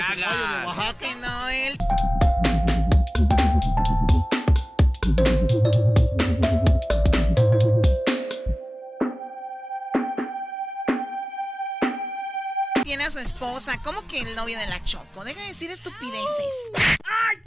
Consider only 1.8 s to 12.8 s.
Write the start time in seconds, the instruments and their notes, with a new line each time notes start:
Already playing: wobble bass D1
1.90 kalimba G5
1.98 closed hi-hat
2.21 kalimba F5, kick, open hi-hat
2.37 wobble bass A1
2.45 snare, closed hi-hat
2.68 cross-stick, snare, open hi-hat
2.92 kick, closed hi-hat
3.07 closed hi-hat
3.15 wobble bass D2, cross-stick, open hi-hat
3.31 kalimba G5, kick, closed hi-hat
3.38 kalimba G5, snare, closed hi-hat
3.62 wobble bass D1, open hi-hat
3.77 kalimba A5
3.85 closed hi-hat
4.09 wobble bass F2, kick, open hi-hat
4.32 snare, closed hi-hat
4.48 kick
4.56 cross-stick, open hi-hat
4.79 kick, closed hi-hat
4.94 closed hi-hat
5.03 wobble bass A1, cross-stick, open hi-hat
5.18 kalimba C5, closed hi-hat
5.26 snare, closed hi-hat
5.49 wobble bass A2, open hi-hat
5.65 kalimba D5
5.73 closed hi-hat
5.96 kick, open hi-hat
6.12 wobble bass E2
6.20 snare, closed hi-hat
6.43 kalimba E5, cross-stick, snare, open hi-hat
6.67 kick, closed hi-hat
6.82 closed hi-hat
6.90 wobble bass A1, kalimba D5, cross-stick, open hi-hat
7.06 kick, closed hi-hat
7.13 snare, closed hi-hat
7.37 wobble bass A2, kalimba C5, open hi-hat
7.52 kalimba C5
7.60 closed hi-hat
7.84 wobble bass C2, kick, open hi-hat
8.07 snare, closed hi-hat
8.31 cross-stick, open hi-hat
8.46 wobble bass A1
8.54 ambient pad G5
9.01 snare
9.95 snare
10.18 snare
10.89 snare
11.82 snare
12.76 snare